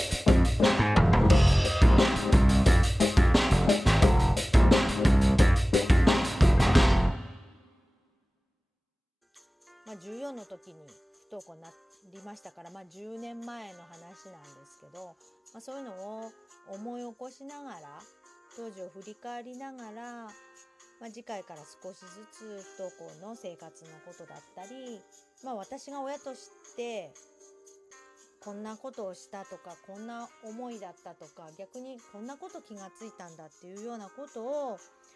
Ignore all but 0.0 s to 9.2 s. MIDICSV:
0, 0, Header, 1, 6, 480
1, 0, Start_track
1, 0, Tempo, 681044
1, 918, Time_signature, 4, 2, 24, 8
1, 6493, End_track
2, 0, Start_track
2, 0, Title_t, "Clean electric guitar"
2, 0, Program_c, 0, 27
2, 186, Note_on_c, 0, 56, 85
2, 192, Note_on_c, 0, 62, 104
2, 194, Note_on_c, 0, 67, 93
2, 200, Note_on_c, 0, 72, 108
2, 294, Note_off_c, 0, 72, 0
2, 300, Note_off_c, 0, 67, 0
2, 301, Note_off_c, 0, 56, 0
2, 302, Note_off_c, 0, 62, 0
2, 421, Note_on_c, 0, 56, 88
2, 424, Note_on_c, 0, 62, 80
2, 430, Note_on_c, 0, 67, 81
2, 437, Note_on_c, 0, 72, 89
2, 538, Note_off_c, 0, 56, 0
2, 540, Note_off_c, 0, 62, 0
2, 543, Note_off_c, 0, 67, 0
2, 546, Note_off_c, 0, 72, 0
2, 790, Note_on_c, 0, 72, 76
2, 793, Note_on_c, 0, 67, 69
2, 801, Note_on_c, 0, 56, 63
2, 801, Note_on_c, 0, 62, 57
2, 879, Note_off_c, 0, 72, 0
2, 881, Note_off_c, 0, 67, 0
2, 885, Note_off_c, 0, 56, 0
2, 885, Note_off_c, 0, 62, 0
2, 910, Note_on_c, 0, 56, 92
2, 914, Note_on_c, 0, 63, 86
2, 919, Note_on_c, 0, 67, 90
2, 922, Note_on_c, 0, 72, 108
2, 1023, Note_off_c, 0, 56, 0
2, 1025, Note_off_c, 0, 63, 0
2, 1025, Note_off_c, 0, 72, 0
2, 1027, Note_off_c, 0, 67, 0
2, 1273, Note_on_c, 0, 72, 59
2, 1277, Note_on_c, 0, 67, 52
2, 1283, Note_on_c, 0, 63, 46
2, 1286, Note_on_c, 0, 56, 45
2, 1361, Note_off_c, 0, 72, 0
2, 1363, Note_off_c, 0, 67, 0
2, 1366, Note_off_c, 0, 63, 0
2, 1367, Note_off_c, 0, 56, 0
2, 1397, Note_on_c, 0, 56, 82
2, 1399, Note_on_c, 0, 63, 73
2, 1403, Note_on_c, 0, 67, 85
2, 1410, Note_on_c, 0, 72, 74
2, 1618, Note_off_c, 0, 56, 0
2, 1619, Note_off_c, 0, 63, 0
2, 1621, Note_off_c, 0, 67, 0
2, 1625, Note_off_c, 0, 72, 0
2, 2114, Note_on_c, 0, 56, 78
2, 2121, Note_on_c, 0, 63, 94
2, 2125, Note_on_c, 0, 67, 99
2, 2129, Note_on_c, 0, 72, 99
2, 2225, Note_off_c, 0, 56, 0
2, 2226, Note_off_c, 0, 72, 0
2, 2228, Note_off_c, 0, 63, 0
2, 2230, Note_off_c, 0, 67, 0
2, 2589, Note_on_c, 0, 56, 87
2, 2593, Note_on_c, 0, 63, 88
2, 2597, Note_on_c, 0, 67, 82
2, 2600, Note_on_c, 0, 74, 89
2, 2702, Note_off_c, 0, 56, 0
2, 2705, Note_off_c, 0, 63, 0
2, 2707, Note_off_c, 0, 67, 0
2, 2708, Note_off_c, 0, 74, 0
2, 2831, Note_on_c, 0, 56, 100
2, 2837, Note_on_c, 0, 63, 92
2, 2841, Note_on_c, 0, 67, 94
2, 2845, Note_on_c, 0, 72, 105
2, 2944, Note_off_c, 0, 56, 0
2, 2945, Note_off_c, 0, 72, 0
2, 2947, Note_off_c, 0, 63, 0
2, 2949, Note_off_c, 0, 67, 0
2, 3193, Note_on_c, 0, 72, 57
2, 3199, Note_on_c, 0, 67, 54
2, 3201, Note_on_c, 0, 63, 58
2, 3207, Note_on_c, 0, 56, 52
2, 3281, Note_off_c, 0, 72, 0
2, 3284, Note_off_c, 0, 67, 0
2, 3285, Note_off_c, 0, 63, 0
2, 3288, Note_off_c, 0, 56, 0
2, 3312, Note_on_c, 0, 56, 84
2, 3318, Note_on_c, 0, 63, 84
2, 3321, Note_on_c, 0, 67, 78
2, 3325, Note_on_c, 0, 72, 83
2, 3537, Note_off_c, 0, 56, 0
2, 3539, Note_off_c, 0, 63, 0
2, 3541, Note_off_c, 0, 67, 0
2, 3543, Note_off_c, 0, 72, 0
2, 4039, Note_on_c, 0, 56, 72
2, 4039, Note_on_c, 0, 63, 85
2, 4045, Note_on_c, 0, 67, 92
2, 4050, Note_on_c, 0, 72, 80
2, 4154, Note_off_c, 0, 72, 0
2, 4159, Note_off_c, 0, 67, 0
2, 4164, Note_off_c, 0, 63, 0
2, 4180, Note_off_c, 0, 56, 0
2, 4277, Note_on_c, 0, 56, 72
2, 4282, Note_on_c, 0, 63, 75
2, 4284, Note_on_c, 0, 67, 76
2, 4291, Note_on_c, 0, 72, 73
2, 4387, Note_off_c, 0, 56, 0
2, 4389, Note_off_c, 0, 63, 0
2, 4391, Note_off_c, 0, 67, 0
2, 4394, Note_off_c, 0, 72, 0
2, 4632, Note_on_c, 0, 72, 70
2, 4636, Note_on_c, 0, 67, 62
2, 4641, Note_on_c, 0, 63, 69
2, 4644, Note_on_c, 0, 56, 60
2, 4721, Note_off_c, 0, 72, 0
2, 4723, Note_off_c, 0, 67, 0
2, 4726, Note_off_c, 0, 63, 0
2, 4727, Note_off_c, 0, 56, 0
2, 4751, Note_on_c, 0, 56, 78
2, 4752, Note_on_c, 0, 63, 86
2, 4757, Note_on_c, 0, 67, 87
2, 4757, Note_on_c, 0, 72, 90
2, 4899, Note_off_c, 0, 56, 0
2, 4900, Note_off_c, 0, 63, 0
2, 4902, Note_off_c, 0, 67, 0
2, 4903, Note_off_c, 0, 72, 0
2, 6493, End_track
3, 0, Start_track
3, 0, Title_t, "Slap bass"
3, 0, Program_c, 1, 36
3, 197, Note_on_c, 1, 41, 93
3, 296, Note_off_c, 1, 41, 0
3, 559, Note_on_c, 1, 44, 91
3, 658, Note_off_c, 1, 44, 0
3, 681, Note_on_c, 1, 27, 89
3, 778, Note_off_c, 1, 27, 0
3, 805, Note_on_c, 1, 28, 81
3, 901, Note_off_c, 1, 28, 0
3, 920, Note_on_c, 1, 29, 104
3, 1117, Note_off_c, 1, 29, 0
3, 1283, Note_on_c, 1, 34, 84
3, 1380, Note_off_c, 1, 34, 0
3, 1641, Note_on_c, 1, 36, 82
3, 1838, Note_off_c, 1, 36, 0
3, 1879, Note_on_c, 1, 41, 101
3, 1977, Note_off_c, 1, 41, 0
3, 2237, Note_on_c, 1, 41, 102
3, 2337, Note_off_c, 1, 41, 0
3, 2475, Note_on_c, 1, 29, 79
3, 2575, Note_off_c, 1, 29, 0
3, 2719, Note_on_c, 1, 32, 71
3, 2818, Note_off_c, 1, 32, 0
3, 2838, Note_on_c, 1, 29, 103
3, 3036, Note_off_c, 1, 29, 0
3, 3201, Note_on_c, 1, 34, 94
3, 3299, Note_off_c, 1, 34, 0
3, 3559, Note_on_c, 1, 36, 93
3, 3757, Note_off_c, 1, 36, 0
3, 3799, Note_on_c, 1, 41, 101
3, 3898, Note_off_c, 1, 41, 0
3, 4158, Note_on_c, 1, 41, 92
3, 4258, Note_off_c, 1, 41, 0
3, 4520, Note_on_c, 1, 29, 91
3, 4619, Note_off_c, 1, 29, 0
3, 4642, Note_on_c, 1, 28, 77
3, 4740, Note_off_c, 1, 28, 0
3, 4761, Note_on_c, 1, 29, 89
3, 4983, Note_off_c, 1, 29, 0
3, 6493, End_track
4, 0, Start_track
4, 0, Title_t, "Muted clean electric guitar strokes"
4, 67, Note_on_c, 9, 29, 41
4, 138, Note_off_c, 9, 29, 0
4, 302, Note_on_c, 9, 29, 44
4, 373, Note_off_c, 9, 29, 0
4, 665, Note_on_c, 9, 29, 44
4, 736, Note_off_c, 9, 29, 0
4, 1034, Note_on_c, 9, 29, 47
4, 1104, Note_off_c, 9, 29, 0
4, 1155, Note_on_c, 9, 29, 42
4, 1226, Note_off_c, 9, 29, 0
4, 1632, Note_on_c, 9, 29, 48
4, 1702, Note_off_c, 9, 29, 0
4, 1755, Note_on_c, 9, 29, 55
4, 1826, Note_off_c, 9, 29, 0
4, 1869, Note_on_c, 9, 29, 51
4, 1939, Note_off_c, 9, 29, 0
4, 2000, Note_on_c, 9, 29, 56
4, 2071, Note_off_c, 9, 29, 0
4, 2235, Note_on_c, 9, 29, 56
4, 2305, Note_off_c, 9, 29, 0
4, 2472, Note_on_c, 9, 29, 45
4, 2542, Note_off_c, 9, 29, 0
4, 2715, Note_on_c, 9, 29, 44
4, 2786, Note_off_c, 9, 29, 0
4, 2953, Note_on_c, 9, 29, 41
4, 3024, Note_off_c, 9, 29, 0
4, 3075, Note_on_c, 9, 29, 38
4, 3146, Note_off_c, 9, 29, 0
4, 3570, Note_on_c, 9, 29, 44
4, 3641, Note_off_c, 9, 29, 0
4, 3681, Note_on_c, 9, 29, 53
4, 3752, Note_off_c, 9, 29, 0
4, 3797, Note_on_c, 9, 29, 48
4, 3868, Note_off_c, 9, 29, 0
4, 3920, Note_on_c, 9, 29, 47
4, 3991, Note_off_c, 9, 29, 0
4, 4515, Note_on_c, 9, 29, 37
4, 4585, Note_off_c, 9, 29, 0
4, 6493, End_track
5, 0, Start_track
5, 0, Title_t, "Muted slap bass strokes"
5, 87, Note_on_c, 9, 29, 51
5, 157, Note_off_c, 9, 29, 0
5, 1523, Note_on_c, 9, 29, 49
5, 1593, Note_off_c, 9, 29, 0
5, 2119, Note_on_c, 9, 29, 43
5, 2190, Note_off_c, 9, 29, 0
5, 2359, Note_on_c, 9, 29, 48
5, 2430, Note_off_c, 9, 29, 0
5, 3443, Note_on_c, 9, 29, 47
5, 3513, Note_off_c, 9, 29, 0
5, 4045, Note_on_c, 9, 29, 45
5, 4115, Note_off_c, 9, 29, 0
5, 6493, End_track
6, 0, Start_track
6, 0, Title_t, "Drums"
6, 77, Note_on_c, 9, 42, 51
6, 147, Note_off_c, 9, 42, 0
6, 196, Note_on_c, 9, 42, 73
6, 197, Note_on_c, 9, 36, 107
6, 267, Note_off_c, 9, 36, 0
6, 267, Note_off_c, 9, 42, 0
6, 314, Note_on_c, 9, 42, 52
6, 385, Note_off_c, 9, 42, 0
6, 441, Note_on_c, 9, 38, 55
6, 512, Note_off_c, 9, 38, 0
6, 678, Note_on_c, 9, 45, 104
6, 749, Note_off_c, 9, 45, 0
6, 797, Note_on_c, 9, 43, 104
6, 868, Note_off_c, 9, 43, 0
6, 915, Note_on_c, 9, 49, 101
6, 919, Note_on_c, 9, 36, 127
6, 986, Note_off_c, 9, 49, 0
6, 989, Note_off_c, 9, 36, 0
6, 1040, Note_on_c, 9, 42, 50
6, 1110, Note_off_c, 9, 42, 0
6, 1160, Note_on_c, 9, 42, 66
6, 1230, Note_off_c, 9, 42, 0
6, 1279, Note_on_c, 9, 42, 47
6, 1281, Note_on_c, 9, 36, 94
6, 1349, Note_off_c, 9, 42, 0
6, 1352, Note_off_c, 9, 36, 0
6, 1396, Note_on_c, 9, 38, 106
6, 1467, Note_off_c, 9, 38, 0
6, 1520, Note_on_c, 9, 42, 61
6, 1591, Note_off_c, 9, 42, 0
6, 1636, Note_on_c, 9, 42, 64
6, 1640, Note_on_c, 9, 36, 97
6, 1707, Note_off_c, 9, 42, 0
6, 1710, Note_off_c, 9, 36, 0
6, 1755, Note_on_c, 9, 42, 51
6, 1825, Note_off_c, 9, 42, 0
6, 1873, Note_on_c, 9, 42, 80
6, 1878, Note_on_c, 9, 36, 92
6, 1943, Note_off_c, 9, 42, 0
6, 1948, Note_off_c, 9, 36, 0
6, 1994, Note_on_c, 9, 42, 57
6, 2065, Note_off_c, 9, 42, 0
6, 2115, Note_on_c, 9, 42, 77
6, 2185, Note_off_c, 9, 42, 0
6, 2232, Note_on_c, 9, 42, 51
6, 2235, Note_on_c, 9, 36, 100
6, 2303, Note_off_c, 9, 42, 0
6, 2305, Note_off_c, 9, 36, 0
6, 2356, Note_on_c, 9, 38, 111
6, 2427, Note_off_c, 9, 38, 0
6, 2472, Note_on_c, 9, 42, 65
6, 2542, Note_off_c, 9, 42, 0
6, 2600, Note_on_c, 9, 42, 82
6, 2670, Note_off_c, 9, 42, 0
6, 2715, Note_on_c, 9, 38, 36
6, 2720, Note_on_c, 9, 42, 49
6, 2786, Note_off_c, 9, 38, 0
6, 2791, Note_off_c, 9, 42, 0
6, 2833, Note_on_c, 9, 42, 94
6, 2836, Note_on_c, 9, 36, 124
6, 2904, Note_off_c, 9, 42, 0
6, 2907, Note_off_c, 9, 36, 0
6, 2955, Note_on_c, 9, 42, 47
6, 3025, Note_off_c, 9, 42, 0
6, 3076, Note_on_c, 9, 42, 70
6, 3146, Note_off_c, 9, 42, 0
6, 3194, Note_on_c, 9, 42, 51
6, 3199, Note_on_c, 9, 36, 94
6, 3265, Note_off_c, 9, 42, 0
6, 3269, Note_off_c, 9, 36, 0
6, 3320, Note_on_c, 9, 38, 100
6, 3391, Note_off_c, 9, 38, 0
6, 3443, Note_on_c, 9, 42, 55
6, 3514, Note_off_c, 9, 42, 0
6, 3557, Note_on_c, 9, 42, 58
6, 3559, Note_on_c, 9, 36, 84
6, 3627, Note_off_c, 9, 42, 0
6, 3630, Note_off_c, 9, 36, 0
6, 3672, Note_on_c, 9, 42, 49
6, 3743, Note_off_c, 9, 42, 0
6, 3794, Note_on_c, 9, 42, 87
6, 3799, Note_on_c, 9, 36, 92
6, 3864, Note_off_c, 9, 42, 0
6, 3869, Note_off_c, 9, 36, 0
6, 3916, Note_on_c, 9, 42, 50
6, 3987, Note_off_c, 9, 42, 0
6, 4041, Note_on_c, 9, 42, 73
6, 4111, Note_off_c, 9, 42, 0
6, 4155, Note_on_c, 9, 42, 53
6, 4156, Note_on_c, 9, 36, 97
6, 4225, Note_off_c, 9, 42, 0
6, 4227, Note_off_c, 9, 36, 0
6, 4277, Note_on_c, 9, 38, 98
6, 4348, Note_off_c, 9, 38, 0
6, 4401, Note_on_c, 9, 42, 72
6, 4472, Note_off_c, 9, 42, 0
6, 4517, Note_on_c, 9, 36, 94
6, 4522, Note_on_c, 9, 42, 77
6, 4587, Note_off_c, 9, 36, 0
6, 4592, Note_off_c, 9, 42, 0
6, 4644, Note_on_c, 9, 38, 37
6, 4649, Note_on_c, 9, 42, 45
6, 4714, Note_off_c, 9, 38, 0
6, 4719, Note_off_c, 9, 42, 0
6, 4759, Note_on_c, 9, 36, 104
6, 4759, Note_on_c, 9, 57, 79
6, 4760, Note_on_c, 9, 38, 104
6, 4829, Note_off_c, 9, 36, 0
6, 4830, Note_off_c, 9, 57, 0
6, 4831, Note_off_c, 9, 38, 0
6, 6493, End_track
0, 0, End_of_file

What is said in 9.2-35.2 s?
まあ、14の時に 不登校にな りましたから、まあ、10年前の話なんですけど、まあ、そういうのを思い起こしながら当時を振り返りながら、まあ、次回から少しずつ不登校の生活のことだったり、まあ、私が親としてこんなことをしたとかこんな思いだったとか逆にこんなこと気がついたんだっていうようなことを、